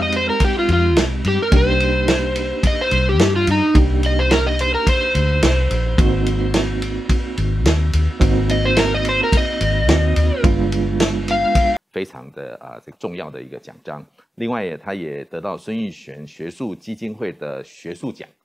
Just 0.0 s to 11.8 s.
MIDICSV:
0, 0, Header, 1, 5, 480
1, 0, Start_track
1, 0, Key_signature, -3, "minor"
1, 0, Tempo, 557103
1, 1313, Time_signature, 4, 2, 24, 8
1, 10139, End_track
2, 0, Start_track
2, 0, Title_t, "Electric slide guitar"
2, 0, Program_c, 0, 29
2, 21, Note_on_c, 0, 75, 91
2, 122, Note_off_c, 0, 75, 0
2, 139, Note_on_c, 0, 72, 90
2, 245, Note_off_c, 0, 72, 0
2, 255, Note_on_c, 0, 70, 86
2, 360, Note_off_c, 0, 70, 0
2, 383, Note_on_c, 0, 67, 72
2, 487, Note_off_c, 0, 67, 0
2, 507, Note_on_c, 0, 65, 80
2, 606, Note_off_c, 0, 65, 0
2, 625, Note_on_c, 0, 65, 92
2, 842, Note_off_c, 0, 65, 0
2, 1100, Note_on_c, 0, 67, 103
2, 1205, Note_off_c, 0, 67, 0
2, 1227, Note_on_c, 0, 70, 80
2, 1326, Note_off_c, 0, 70, 0
2, 1348, Note_on_c, 0, 72, 88
2, 2263, Note_off_c, 0, 72, 0
2, 2301, Note_on_c, 0, 75, 82
2, 2406, Note_off_c, 0, 75, 0
2, 2424, Note_on_c, 0, 72, 91
2, 2643, Note_off_c, 0, 72, 0
2, 2662, Note_on_c, 0, 67, 75
2, 2882, Note_off_c, 0, 67, 0
2, 2896, Note_on_c, 0, 65, 75
2, 3001, Note_off_c, 0, 65, 0
2, 3026, Note_on_c, 0, 63, 86
2, 3244, Note_off_c, 0, 63, 0
2, 3499, Note_on_c, 0, 75, 98
2, 3606, Note_off_c, 0, 75, 0
2, 3611, Note_on_c, 0, 72, 92
2, 3719, Note_off_c, 0, 72, 0
2, 3725, Note_on_c, 0, 70, 91
2, 3839, Note_off_c, 0, 70, 0
2, 3848, Note_on_c, 0, 75, 93
2, 3957, Note_off_c, 0, 75, 0
2, 3970, Note_on_c, 0, 72, 88
2, 4081, Note_off_c, 0, 72, 0
2, 4088, Note_on_c, 0, 70, 76
2, 4198, Note_off_c, 0, 70, 0
2, 4212, Note_on_c, 0, 72, 90
2, 5610, Note_off_c, 0, 72, 0
2, 7333, Note_on_c, 0, 75, 100
2, 7444, Note_off_c, 0, 75, 0
2, 7456, Note_on_c, 0, 72, 88
2, 7562, Note_off_c, 0, 72, 0
2, 7571, Note_on_c, 0, 70, 81
2, 7683, Note_off_c, 0, 70, 0
2, 7706, Note_on_c, 0, 75, 89
2, 7808, Note_off_c, 0, 75, 0
2, 7829, Note_on_c, 0, 72, 80
2, 7932, Note_off_c, 0, 72, 0
2, 7957, Note_on_c, 0, 70, 76
2, 8053, Note_off_c, 0, 70, 0
2, 8074, Note_on_c, 0, 75, 96
2, 8987, Note_off_c, 0, 75, 0
2, 9743, Note_on_c, 0, 77, 97
2, 10139, Note_off_c, 0, 77, 0
2, 10139, End_track
3, 0, Start_track
3, 0, Title_t, "Reed electric piano"
3, 0, Program_c, 1, 4
3, 0, Note_on_c, 1, 56, 71
3, 0, Note_on_c, 1, 60, 70
3, 0, Note_on_c, 1, 63, 69
3, 0, Note_on_c, 1, 67, 83
3, 1274, Note_off_c, 1, 56, 0
3, 1276, Note_off_c, 1, 60, 0
3, 1279, Note_off_c, 1, 63, 0
3, 1281, Note_off_c, 1, 67, 0
3, 1304, Note_on_c, 1, 58, 72
3, 1309, Note_on_c, 1, 62, 61
3, 1310, Note_on_c, 1, 63, 55
3, 1315, Note_on_c, 1, 67, 76
3, 3196, Note_off_c, 1, 58, 0
3, 3198, Note_off_c, 1, 62, 0
3, 3199, Note_off_c, 1, 63, 0
3, 3202, Note_off_c, 1, 67, 0
3, 3223, Note_on_c, 1, 58, 63
3, 3229, Note_on_c, 1, 62, 63
3, 3233, Note_on_c, 1, 63, 55
3, 3236, Note_on_c, 1, 67, 70
3, 5116, Note_off_c, 1, 58, 0
3, 5120, Note_off_c, 1, 62, 0
3, 5122, Note_off_c, 1, 63, 0
3, 5123, Note_off_c, 1, 67, 0
3, 5148, Note_on_c, 1, 58, 72
3, 5150, Note_on_c, 1, 60, 64
3, 5152, Note_on_c, 1, 63, 70
3, 5156, Note_on_c, 1, 66, 89
3, 7038, Note_off_c, 1, 58, 0
3, 7040, Note_off_c, 1, 60, 0
3, 7041, Note_off_c, 1, 63, 0
3, 7043, Note_off_c, 1, 66, 0
3, 7063, Note_on_c, 1, 58, 82
3, 7068, Note_on_c, 1, 60, 69
3, 7069, Note_on_c, 1, 63, 76
3, 7075, Note_on_c, 1, 66, 82
3, 8480, Note_off_c, 1, 58, 0
3, 8483, Note_off_c, 1, 60, 0
3, 8484, Note_off_c, 1, 63, 0
3, 8487, Note_off_c, 1, 66, 0
3, 8507, Note_on_c, 1, 58, 42
3, 8510, Note_on_c, 1, 60, 40
3, 8514, Note_on_c, 1, 63, 41
3, 8515, Note_on_c, 1, 66, 50
3, 8987, Note_on_c, 1, 56, 72
3, 8989, Note_on_c, 1, 59, 70
3, 8992, Note_off_c, 1, 58, 0
3, 8993, Note_off_c, 1, 60, 0
3, 8995, Note_off_c, 1, 63, 0
3, 8995, Note_off_c, 1, 66, 0
3, 8996, Note_on_c, 1, 62, 72
3, 8997, Note_on_c, 1, 65, 91
3, 10139, Note_off_c, 1, 56, 0
3, 10139, Note_off_c, 1, 59, 0
3, 10139, Note_off_c, 1, 62, 0
3, 10139, Note_off_c, 1, 65, 0
3, 10139, End_track
4, 0, Start_track
4, 0, Title_t, "Fingered electric bass"
4, 0, Program_c, 2, 33
4, 0, Note_on_c, 2, 41, 95
4, 245, Note_off_c, 2, 41, 0
4, 591, Note_on_c, 2, 41, 89
4, 832, Note_off_c, 2, 41, 0
4, 832, Note_on_c, 2, 36, 115
4, 1046, Note_off_c, 2, 36, 0
4, 1075, Note_on_c, 2, 43, 80
4, 1183, Note_off_c, 2, 43, 0
4, 1312, Note_on_c, 2, 36, 104
4, 2167, Note_off_c, 2, 36, 0
4, 2514, Note_on_c, 2, 36, 84
4, 2754, Note_off_c, 2, 36, 0
4, 2754, Note_on_c, 2, 43, 120
4, 2968, Note_off_c, 2, 43, 0
4, 2994, Note_on_c, 2, 43, 84
4, 3103, Note_off_c, 2, 43, 0
4, 3233, Note_on_c, 2, 36, 105
4, 4088, Note_off_c, 2, 36, 0
4, 4437, Note_on_c, 2, 38, 82
4, 4653, Note_off_c, 2, 38, 0
4, 4678, Note_on_c, 2, 36, 96
4, 4894, Note_off_c, 2, 36, 0
4, 4920, Note_on_c, 2, 34, 86
4, 5135, Note_off_c, 2, 34, 0
4, 5158, Note_on_c, 2, 32, 100
4, 6011, Note_off_c, 2, 32, 0
4, 6358, Note_on_c, 2, 32, 84
4, 6597, Note_off_c, 2, 32, 0
4, 6597, Note_on_c, 2, 39, 113
4, 6811, Note_off_c, 2, 39, 0
4, 6839, Note_on_c, 2, 39, 81
4, 6947, Note_off_c, 2, 39, 0
4, 7076, Note_on_c, 2, 32, 107
4, 7930, Note_off_c, 2, 32, 0
4, 8279, Note_on_c, 2, 32, 91
4, 8519, Note_off_c, 2, 32, 0
4, 8519, Note_on_c, 2, 39, 107
4, 8731, Note_off_c, 2, 39, 0
4, 8758, Note_on_c, 2, 39, 88
4, 8866, Note_off_c, 2, 39, 0
4, 8997, Note_on_c, 2, 31, 94
4, 9849, Note_off_c, 2, 31, 0
4, 10139, End_track
5, 0, Start_track
5, 0, Title_t, "Drums"
5, 106, Note_on_c, 9, 51, 59
5, 193, Note_off_c, 9, 51, 0
5, 345, Note_on_c, 9, 51, 85
5, 348, Note_on_c, 9, 36, 91
5, 431, Note_off_c, 9, 51, 0
5, 434, Note_off_c, 9, 36, 0
5, 591, Note_on_c, 9, 51, 54
5, 677, Note_off_c, 9, 51, 0
5, 831, Note_on_c, 9, 51, 78
5, 836, Note_on_c, 9, 38, 125
5, 918, Note_off_c, 9, 51, 0
5, 922, Note_off_c, 9, 38, 0
5, 1073, Note_on_c, 9, 51, 58
5, 1159, Note_off_c, 9, 51, 0
5, 1307, Note_on_c, 9, 51, 84
5, 1309, Note_on_c, 9, 36, 105
5, 1394, Note_off_c, 9, 51, 0
5, 1396, Note_off_c, 9, 36, 0
5, 1553, Note_on_c, 9, 51, 54
5, 1640, Note_off_c, 9, 51, 0
5, 1791, Note_on_c, 9, 51, 78
5, 1795, Note_on_c, 9, 38, 102
5, 1877, Note_off_c, 9, 51, 0
5, 1882, Note_off_c, 9, 38, 0
5, 2029, Note_on_c, 9, 51, 64
5, 2116, Note_off_c, 9, 51, 0
5, 2269, Note_on_c, 9, 36, 86
5, 2270, Note_on_c, 9, 51, 85
5, 2356, Note_off_c, 9, 36, 0
5, 2356, Note_off_c, 9, 51, 0
5, 2509, Note_on_c, 9, 51, 60
5, 2595, Note_off_c, 9, 51, 0
5, 2752, Note_on_c, 9, 51, 80
5, 2756, Note_on_c, 9, 38, 111
5, 2838, Note_off_c, 9, 51, 0
5, 2842, Note_off_c, 9, 38, 0
5, 2991, Note_on_c, 9, 51, 66
5, 3077, Note_off_c, 9, 51, 0
5, 3231, Note_on_c, 9, 36, 100
5, 3231, Note_on_c, 9, 51, 82
5, 3317, Note_off_c, 9, 51, 0
5, 3318, Note_off_c, 9, 36, 0
5, 3472, Note_on_c, 9, 51, 59
5, 3558, Note_off_c, 9, 51, 0
5, 3711, Note_on_c, 9, 51, 85
5, 3716, Note_on_c, 9, 38, 107
5, 3797, Note_off_c, 9, 51, 0
5, 3802, Note_off_c, 9, 38, 0
5, 3955, Note_on_c, 9, 51, 62
5, 4041, Note_off_c, 9, 51, 0
5, 4193, Note_on_c, 9, 36, 84
5, 4195, Note_on_c, 9, 51, 96
5, 4280, Note_off_c, 9, 36, 0
5, 4281, Note_off_c, 9, 51, 0
5, 4436, Note_on_c, 9, 51, 64
5, 4522, Note_off_c, 9, 51, 0
5, 4674, Note_on_c, 9, 51, 92
5, 4679, Note_on_c, 9, 38, 113
5, 4761, Note_off_c, 9, 51, 0
5, 4765, Note_off_c, 9, 38, 0
5, 4916, Note_on_c, 9, 51, 61
5, 5002, Note_off_c, 9, 51, 0
5, 5155, Note_on_c, 9, 36, 111
5, 5158, Note_on_c, 9, 51, 74
5, 5241, Note_off_c, 9, 36, 0
5, 5244, Note_off_c, 9, 51, 0
5, 5397, Note_on_c, 9, 51, 57
5, 5483, Note_off_c, 9, 51, 0
5, 5633, Note_on_c, 9, 51, 84
5, 5637, Note_on_c, 9, 38, 99
5, 5719, Note_off_c, 9, 51, 0
5, 5723, Note_off_c, 9, 38, 0
5, 5876, Note_on_c, 9, 51, 59
5, 5962, Note_off_c, 9, 51, 0
5, 6112, Note_on_c, 9, 36, 80
5, 6112, Note_on_c, 9, 51, 81
5, 6198, Note_off_c, 9, 36, 0
5, 6198, Note_off_c, 9, 51, 0
5, 6354, Note_on_c, 9, 51, 59
5, 6440, Note_off_c, 9, 51, 0
5, 6595, Note_on_c, 9, 51, 82
5, 6600, Note_on_c, 9, 38, 106
5, 6682, Note_off_c, 9, 51, 0
5, 6686, Note_off_c, 9, 38, 0
5, 6835, Note_on_c, 9, 51, 66
5, 6921, Note_off_c, 9, 51, 0
5, 7074, Note_on_c, 9, 36, 106
5, 7076, Note_on_c, 9, 51, 83
5, 7160, Note_off_c, 9, 36, 0
5, 7163, Note_off_c, 9, 51, 0
5, 7318, Note_on_c, 9, 51, 65
5, 7404, Note_off_c, 9, 51, 0
5, 7552, Note_on_c, 9, 51, 93
5, 7556, Note_on_c, 9, 38, 114
5, 7638, Note_off_c, 9, 51, 0
5, 7643, Note_off_c, 9, 38, 0
5, 7795, Note_on_c, 9, 51, 64
5, 7881, Note_off_c, 9, 51, 0
5, 8034, Note_on_c, 9, 36, 90
5, 8037, Note_on_c, 9, 51, 96
5, 8120, Note_off_c, 9, 36, 0
5, 8123, Note_off_c, 9, 51, 0
5, 8276, Note_on_c, 9, 51, 66
5, 8363, Note_off_c, 9, 51, 0
5, 8518, Note_on_c, 9, 51, 79
5, 8522, Note_on_c, 9, 38, 125
5, 8604, Note_off_c, 9, 51, 0
5, 8608, Note_off_c, 9, 38, 0
5, 8755, Note_on_c, 9, 51, 65
5, 8841, Note_off_c, 9, 51, 0
5, 8995, Note_on_c, 9, 36, 120
5, 8996, Note_on_c, 9, 51, 79
5, 9081, Note_off_c, 9, 36, 0
5, 9082, Note_off_c, 9, 51, 0
5, 9238, Note_on_c, 9, 51, 59
5, 9324, Note_off_c, 9, 51, 0
5, 9477, Note_on_c, 9, 51, 82
5, 9481, Note_on_c, 9, 38, 123
5, 9563, Note_off_c, 9, 51, 0
5, 9567, Note_off_c, 9, 38, 0
5, 9718, Note_on_c, 9, 51, 62
5, 9805, Note_off_c, 9, 51, 0
5, 9953, Note_on_c, 9, 51, 90
5, 9954, Note_on_c, 9, 36, 81
5, 10039, Note_off_c, 9, 51, 0
5, 10040, Note_off_c, 9, 36, 0
5, 10139, End_track
0, 0, End_of_file